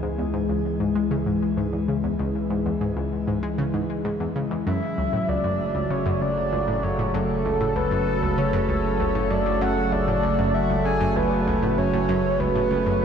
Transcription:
Already playing: analog synth bass C#2, analog synth pad E3 G#3 E4 G#4 E5
0.03 synth arpeggio sound G#2
0.18 synth arpeggio sound E2
0.34 synth arpeggio sound G#2
0.49 synth arpeggio sound C#2
0.80 synth arpeggio sound G#2
0.95 synth arpeggio sound G#3
1.11 synth arpeggio sound C#3
1.26 synth arpeggio sound G#2
1.57 synth arpeggio sound G#2
1.73 synth arpeggio sound E2
1.88 synth arpeggio sound C#3
2.04 synth arpeggio sound E2
2.19 synth arpeggio sound C#2
2.50 synth arpeggio sound G#2
2.66 synth arpeggio sound E2
2.81 synth arpeggio sound G#2
2.97 synth arpeggio sound C#2
3.27 synth arpeggio sound G#2
3.43 synth arpeggio sound G#3
3.58 synth arpeggio sound C#3
3.74 synth arpeggio sound G#2
4.05 synth arpeggio sound G#2
4.20 synth arpeggio sound E2
4.36 synth arpeggio sound C#3
4.51 synth arpeggio sound E2
4.67 analog synth bass F#1, synth arpeggio sound F#2, analog synth pad C#3, soft synth lead E5
4.77 analog synth pad F#3
4.83 analog synth pad F#4
4.98 synth arpeggio sound C#2
5.13 synth arpeggio sound A2
5.18 analog synth pad A3
5.29 synth arpeggio sound C#2, soft synth lead D5
5.44 synth arpeggio sound F#2
5.75 synth arpeggio sound C#2
5.90 synth arpeggio sound C#3, soft synth lead C#5
5.99 analog synth pad A4
6.06 synth arpeggio sound F#2
6.21 synth arpeggio sound C#2, soft synth lead D5
6.52 synth arpeggio sound C#2
6.68 synth arpeggio sound A2
6.83 synth arpeggio sound F#2, soft synth lead C#5
6.99 synth arpeggio sound A2
7.14 synth arpeggio sound F#2, soft synth lead A4
7.45 synth arpeggio sound C#2
7.61 synth arpeggio sound A2
7.76 synth arpeggio sound C#2, soft synth lead B4
7.91 synth arpeggio sound F#2
8.22 synth arpeggio sound C#2
8.38 synth arpeggio sound C#3, soft synth lead C#5
8.53 synth arpeggio sound F#2
8.69 synth arpeggio sound C#2, soft synth lead C#5
9.00 synth arpeggio sound C#2
9.15 synth arpeggio sound A2
9.30 synth arpeggio sound F#2, soft synth lead D5
9.46 synth arpeggio sound A2
9.61 synth arpeggio sound F#2, soft synth lead F#5
9.92 synth arpeggio sound C#2, soft synth lead D5
10.08 synth arpeggio sound A2
10.23 synth arpeggio sound C#2
10.39 synth arpeggio sound F#2
10.54 soft synth lead E5
10.70 synth arpeggio sound C#2
10.85 synth arpeggio sound C#3, soft synth lead G#5
11.01 synth arpeggio sound F#2
11.16 synth arpeggio sound C#2, soft synth lead B4
11.47 synth arpeggio sound C#2
11.63 synth arpeggio sound A2
11.78 synth arpeggio sound F#2, soft synth lead C#5
11.93 synth arpeggio sound A2
12.09 synth arpeggio sound F#2
12.40 synth arpeggio sound C#2, soft synth lead B4
12.55 synth arpeggio sound A2
12.71 synth arpeggio sound C#2
12.86 synth arpeggio sound F#2

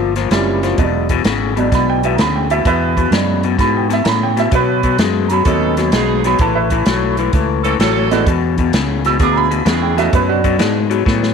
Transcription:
Already playing: fingered electric bass G1, clean electric guitar A#2 F3, grand piano E5
0.16 clean electric guitar A#2 F3, snare, closed hi-hat
0.31 fingered electric bass F#1, clean electric guitar A#2 G3, grand piano G3 C4 C#4 E4, snare, closed hi-hat
0.63 clean electric guitar A#2 F3, snare, closed hi-hat
0.78 fingered electric bass E1, clean electric guitar E2 B2, grand piano F#3 G#3 B3 D4, kick, closed hi-hat
1.09 clean electric guitar E2 B2, kick, closed hi-hat
1.24 fingered electric bass G#1, clean electric guitar E2 C#3, snare, closed hi-hat
1.56 clean electric guitar E2 B2, grand piano F#3 G#3 B3 D4, closed hi-hat
1.72 fingered electric bass B1, clean electric guitar E2 B2, grand piano B5, kick, snare, closed hi-hat
1.90 grand piano G5
2.03 clean electric guitar E2 B2, grand piano E5, closed hi-hat
2.16 fingered electric bass D2, clean electric guitar E2 C#3, grand piano A#5, snare, closed hi-hat
2.21 grand piano B5
2.36 grand piano G5
2.50 clean electric guitar E2 B2, grand piano E5, closed hi-hat
2.65 fingered electric bass E2, clean electric guitar E2 B2, grand piano B4 E5, kick, closed hi-hat
2.97 clean electric guitar E2 B2, kick, closed hi-hat
3.11 clean electric guitar E2 C#3, fingered electric bass F#2, grand piano F#3 G#3 B3 D4, snare, closed hi-hat
3.43 clean electric guitar E2 B2, closed hi-hat
3.58 clean electric guitar E2 B2, fingered electric bass G#2, grand piano B5, kick, snare, closed hi-hat
3.77 grand piano G5
3.90 clean electric guitar E2 B2, grand piano E5, snare, closed hi-hat
4.04 clean electric guitar E2 C#3, fingered electric bass A2, grand piano A#5, snare, closed hi-hat
4.09 grand piano B5
4.23 grand piano G5
4.37 clean electric guitar E2 B2, grand piano E5, snare, closed hi-hat
4.51 clean electric guitar B2 F#3, fingered electric bass B2, grand piano B4, kick, closed hi-hat
4.83 clean electric guitar B2 F#3, kick, closed hi-hat
4.98 fingered electric bass F#2, clean electric guitar B2 G#3, snare, closed hi-hat
5.28 clean electric guitar B2 F#3, grand piano A#5, closed hi-hat
5.33 grand piano B5
5.45 fingered electric bass D#2, clean electric guitar B2 F#3, grand piano F#3 A3 C#4 D#4, saxophone section B3 D#4 A4, kick, closed hi-hat
5.77 clean electric guitar B2 F#3, snare, closed hi-hat
5.92 fingered electric bass B1, clean electric guitar B2 G#3, saxophone section B3 D#4 G#4, snare, closed hi-hat
6.24 clean electric guitar B2 F#3, grand piano B5, snare, closed hi-hat
6.39 fingered electric bass A1, clean electric guitar A2 E3, grand piano A5, kick, closed hi-hat
6.55 grand piano B4 E5
6.70 clean electric guitar A2 E3, kick, closed hi-hat
6.86 fingered electric bass B1, clean electric guitar A2 F#3, snare, closed hi-hat
7.17 clean electric guitar A2 E3, closed hi-hat
7.33 fingered electric bass C#2, clean electric guitar A2 E3, kick, closed hi-hat
7.63 clean electric guitar A2 E3, saxophone section C#4 G4 A4, closed hi-hat
7.79 fingered electric bass A1, clean electric guitar A2 F#3, saxophone section C#4 G4 A4, snare, closed hi-hat
8.11 clean electric guitar A2 E3, grand piano G#3 B3 D4 F#4, snare, closed hi-hat
8.26 fingered electric bass E2, clean electric guitar E2 B2, kick, closed hi-hat
8.58 clean electric guitar E2 B2, kick, closed hi-hat
8.72 fingered electric bass C#2, clean electric guitar E2 C#3, snare, closed hi-hat
9.05 clean electric guitar E2 B2, grand piano E6, snare, closed hi-hat
9.19 fingered electric bass D2, clean electric guitar E2 B2, saxophone section D4 E4 G#4, kick, snare, closed hi-hat
9.23 grand piano D6
9.33 grand piano A#5
9.37 grand piano B5
9.51 clean electric guitar E2 B2, closed hi-hat
9.65 clean electric guitar E2 C#3, fingered electric bass E2, saxophone section D4 E4 G#4, snare, closed hi-hat
9.83 grand piano G5
9.97 clean electric guitar E2 B2, grand piano A3 C#4 D#4 F#4 E5, snare, closed hi-hat
10.13 fingered electric bass F#2, clean electric guitar B2 F#3, grand piano B4, kick, closed hi-hat
10.28 grand piano D4 F#4
10.44 clean electric guitar B2 F#3, kick, closed hi-hat
10.59 fingered electric bass G#2, clean electric guitar B2 G#3, snare, closed hi-hat
10.90 clean electric guitar B2 F#3, closed hi-hat
11.06 fingered electric bass A2, clean electric guitar B2 F#3, kick, snare
11.23 snare

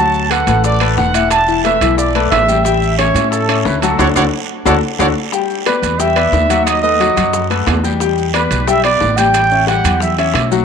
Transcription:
Already playing: upright bass D2, grand piano F#3 F#4 F#5, trumpet section A5
0.14 high conga, maracas
0.30 grand piano A3 A4 B4, trumpet section F#5, high bongo, high conga, high timbale, short guiro, claves, maracas
0.47 upright bass A1, grand piano A3 A4 B4, high conga, high timbale, short guiro, maracas
0.64 trumpet section D5, high bongo, high conga, long guiro, maracas
0.80 grand piano A3 A4 B4, high conga, high timbale, claves, maracas
0.97 upright bass E1, trumpet section F#5, high bongo, low bongo, high conga, short guiro, maracas
1.14 grand piano E3 E4 E5, high conga, high timbale, short guiro, maracas
1.30 trumpet section A5, high bongo, high conga, high timbale, long guiro, claves, maracas
1.48 grand piano E3 E4 E5, high conga, maracas
1.64 grand piano A3 A4 B4, trumpet section E5, high bongo, high conga, high timbale, short guiro, maracas
1.81 upright bass B1, grand piano E3 E4 E5, high bongo, high conga, low conga, high timbale, short guiro, claves, maracas
1.97 trumpet section D5, high bongo, long guiro, maracas
2.15 grand piano A3 A4 B4, high bongo, high conga, high timbale, maracas
2.31 upright bass A1, trumpet section E5, high bongo, low bongo, high conga, high timbale, low timbale, short guiro, claves, maracas
2.48 grand piano G3 G4 G5, high bongo, high conga, short guiro, maracas
2.64 grand piano G3 G4 G5, trumpet section E5, high bongo, high conga, long guiro, maracas
2.82 high conga, maracas
2.97 grand piano C#4 C#5 E5, trumpet section C#5, high bongo, high conga, high timbale, short guiro, claves, maracas
3.14 upright bass A2, grand piano C#4 C#5 E5, high conga, high timbale, short guiro, maracas
3.31 trumpet section A4, high bongo, high conga, long guiro, maracas
3.49 grand piano C#4 C#5 E5, high conga, high timbale, claves, maracas
3.65 upright bass D2, trumpet section B4, high bongo, low bongo, high conga, short guiro, maracas
3.81 grand piano F#3 F#4 F#5, trumpet section A4, high conga, high timbale, short guiro, maracas
3.98 upright bass D2, grand piano D4 F#4 A4, trumpet section C#5 D5 F#5, high bongo, high conga, high timbale, long guiro, claves, maracas
4.15 upright bass D2, grand piano D4 F#4 A4, trumpet section C#5 D5 F#5, high bongo, high conga, high timbale, long guiro, claves, maracas
4.65 upright bass D2, grand piano D4 F#4 A4, trumpet section C#5 D5 F#5, high bongo, high conga, high timbale, long guiro, claves, maracas
4.99 upright bass D2, grand piano D4 F#4 A4, trumpet section C#5 D5 F#5, high bongo, high conga, high timbale, long guiro, claves, maracas
5.32 grand piano G3 G4 G5, high bongo, high conga, maracas
5.50 high conga, maracas
5.66 grand piano B3 B4 D5, trumpet section B4, high bongo, high conga, high timbale, short guiro, claves, maracas
5.82 upright bass E2, high conga, high timbale, short guiro, maracas
5.99 grand piano G3 G4 G5, trumpet section E5, high bongo, high conga, long guiro, maracas
6.16 grand piano B3 B4 D5, high conga, high timbale, claves, maracas
6.32 upright bass D#2, high bongo, low bongo, high conga, short guiro, maracas
6.50 grand piano F#3 F#4 F#5, high conga, high timbale, short guiro, maracas
6.66 trumpet section D#5, high bongo, high timbale, long guiro, claves, maracas
6.83 grand piano A3 A4 B4, trumpet section D#5, maracas
7.00 grand piano F#3 F#4 F#5, high bongo, high conga, high timbale, short guiro, maracas
7.17 upright bass F#2, grand piano F#3 F#4 F#5, high bongo, high conga, low conga, high timbale, short guiro, claves, maracas
7.33 high bongo, high conga, low conga, long guiro, maracas
7.50 grand piano A3 A4 B4, high bongo, high conga, high timbale, maracas
7.67 upright bass E2, high bongo, low bongo, high conga, high timbale, low timbale, short guiro, claves, maracas
7.83 grand piano G3 G4 G5, high bongo, high conga, short guiro, maracas
8.00 grand piano G3 G4 G5, high bongo, high conga, long guiro, maracas
8.18 high conga, maracas
8.34 grand piano B3 B4 D5, trumpet section B4, high bongo, high conga, high timbale, short guiro, claves, maracas
8.51 upright bass B1, high conga, high timbale, short guiro, maracas
8.67 grand piano G3 G4 G5, trumpet section E5, high bongo, high conga, long guiro, maracas
8.84 grand piano B3 B4 D5, trumpet section D5, high conga, high timbale, claves, maracas
9.01 upright bass A1, high bongo, low bongo, high conga, short guiro, maracas
9.17 grand piano G3 G4 G5, trumpet section G5, high conga, high timbale, short guiro, maracas
9.34 high bongo, high conga, high timbale, long guiro, claves, maracas
9.51 grand piano C#4 C#5 E5, high conga, maracas
9.67 grand piano G3 G4 G5, trumpet section F#5, high bongo, high conga, high timbale, short guiro, maracas
9.84 upright bass E2, grand piano G3 G4 G5, high bongo, high conga, low conga, high timbale, short guiro, claves, maracas
10.00 trumpet section E5, high bongo, high conga, low conga, long guiro, maracas
10.17 grand piano C#4 C#5 E5, trumpet section E5, high bongo, high conga, high timbale, maracas
10.34 upright bass B1, high bongo, low bongo, high conga, high timbale, short guiro, claves, maracas
10.51 grand piano F#3 F#4 F#5, high bongo, high conga, short guiro, maracas

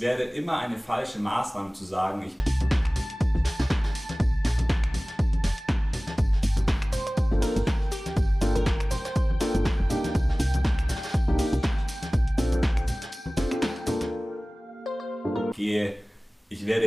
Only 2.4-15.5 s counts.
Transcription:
Already playing: string machine A5
2.46 fm bass C2, open hi-hat, tambourine
2.60 closed hi-hat, high conga, low conga
2.71 kick, snare, closed hi-hat, tambourine
2.85 finger snap, closed hi-hat
2.96 open hi-hat, tambourine, low conga
3.10 closed hi-hat
3.20 kick, closed hi-hat, tambourine
3.35 fm bass C2, closed hi-hat, high conga
3.45 snare, open hi-hat, tambourine
3.59 fm bass C2, snare, closed hi-hat, tambourine
3.70 kick, snare, closed hi-hat, high conga
3.84 snare, tambourine
3.95 open hi-hat, tambourine
4.09 snare, closed hi-hat, high conga
4.20 fm bass A#1, kick, closed hi-hat, tambourine
4.45 fm bass A#1, snare, open hi-hat, tambourine
4.58 closed hi-hat, high conga, low conga
4.69 kick, snare, closed hi-hat, tambourine
4.84 finger snap, closed hi-hat
4.94 open hi-hat, tambourine, high conga, low conga
5.08 snare, closed hi-hat
5.19 kick, closed hi-hat, tambourine
5.33 closed hi-hat, high conga
5.44 fm bass F1, snare, open hi-hat, tambourine
5.58 closed hi-hat
5.68 kick, snare, closed hi-hat, tambourine, high conga
5.93 open hi-hat, tambourine, low conga
6.07 snare, closed hi-hat, high conga
6.18 fm bass G1, string machine G5, kick, closed hi-hat, tambourine, shaker
6.32 snare
6.43 fm bass G1, open hi-hat, tambourine, shaker
6.56 closed hi-hat, high conga, low conga, shaker
6.68 kick, snare, closed hi-hat, tambourine, shaker
6.82 finger snap, closed hi-hat, shaker
6.93 synth pluck C5, open hi-hat, tambourine, low conga, shaker
7.07 synth pluck C5, closed hi-hat, shaker
7.17 kick, closed hi-hat, tambourine, shaker
7.31 fm bass G1, felt piano A#3 D4 F4 A4, closed hi-hat, high conga
7.42 felt piano A#3 D4 F4 A4, synth pluck A#4, open hi-hat, shaker
7.56 fm bass G1, closed hi-hat, muted conga, shaker
7.67 kick, snare, closed hi-hat, tambourine, high conga, shaker
7.81 closed hi-hat
7.91 synth pluck G4, open hi-hat, tambourine, shaker
8.06 snare, closed hi-hat, high conga, shaker
8.16 fm bass G1, kick, closed hi-hat, tambourine, shaker
8.41 fm bass G1, felt piano A#3 D4 F4 A4, open hi-hat, tambourine, shaker
8.55 synth pluck A#4, closed hi-hat, high conga, low conga, shaker
8.66 kick, snare, closed hi-hat, tambourine, shaker
8.80 finger snap, closed hi-hat, shaker
8.91 synth pluck C5, open hi-hat, tambourine, high conga, low conga, shaker
9.05 synth pluck C5, snare, closed hi-hat, shaker
9.15 kick, closed hi-hat, tambourine, shaker
9.30 high conga
9.40 felt piano A#3 D4 F4 A4, snare, open hi-hat, tambourine, muted conga, shaker
9.54 fm bass G1, felt piano A#3 D4 F4 A4, closed hi-hat, shaker
9.65 kick, snare, closed hi-hat, tambourine, high conga, shaker
9.79 fm bass F1
9.90 felt piano A#3 D4 D#4 G4, open hi-hat, tambourine, low conga, shaker
10.04 snare, closed hi-hat, muted conga, high conga, shaker
10.15 fm bass C2, kick, closed hi-hat, tambourine, shaker
10.29 snare
10.40 fm bass C2, open hi-hat, tambourine, shaker
10.54 closed hi-hat, high conga, low conga, shaker
10.65 kick, snare, closed hi-hat, tambourine, shaker
10.79 finger snap, closed hi-hat, shaker
10.89 snare, open hi-hat, tambourine, high conga, low conga, shaker
10.96 snare, tambourine
11.03 snare, closed hi-hat, tambourine, shaker
11.09 snare, tambourine
11.14 kick, closed hi-hat, tambourine, shaker
11.28 fm bass C2, felt piano A#3 D4 D#4 G4, closed hi-hat, high conga
11.39 felt piano A#3 D4 D#4 G4, open hi-hat, shaker
11.53 fm bass C2, closed hi-hat, muted conga, shaker
11.63 kick, snare, closed hi-hat, tambourine, high conga, shaker
11.78 closed hi-hat
11.89 open hi-hat, tambourine, shaker
12.02 snare, closed hi-hat, high conga, shaker
12.13 fm bass A#1, kick, closed hi-hat, tambourine, shaker
12.28 closed hi-hat
12.38 fm bass A#1, felt piano C4 D4 F4 A4, open hi-hat, tambourine, shaker
12.52 closed hi-hat, high conga, low conga, shaker
12.63 kick, snare, closed hi-hat, tambourine, shaker
12.77 finger snap, closed hi-hat, shaker
12.88 open hi-hat, tambourine, low conga, shaker
13.02 snare, closed hi-hat, shaker
13.12 closed hi-hat, tambourine, shaker
13.26 high conga
13.37 fm bass F1, felt piano C4 D4 F4 A4, snare, open hi-hat, tambourine, muted conga, shaker
13.51 felt piano C4 D4 F4 A4, finger snap, closed hi-hat, shaker
13.62 snare, closed hi-hat, tambourine, high conga, shaker
13.76 closed hi-hat
13.87 felt piano A#3 D4 F4 A4, open hi-hat, tambourine, muted conga, low conga, shaker
14.01 snare, closed hi-hat, muted conga, high conga, shaker
14.12 analog synth pad A#3 G4 A4 F5, string machine F5
14.86 synth pluck C5
15.00 synth pluck C5
15.25 felt piano G2 A#3 D4 F4 A4
15.35 felt piano G2 A#3 D4 F4 A4, synth pluck A#4

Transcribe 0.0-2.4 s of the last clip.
wäre immer eine falsche Maßnahme zu sagen, ich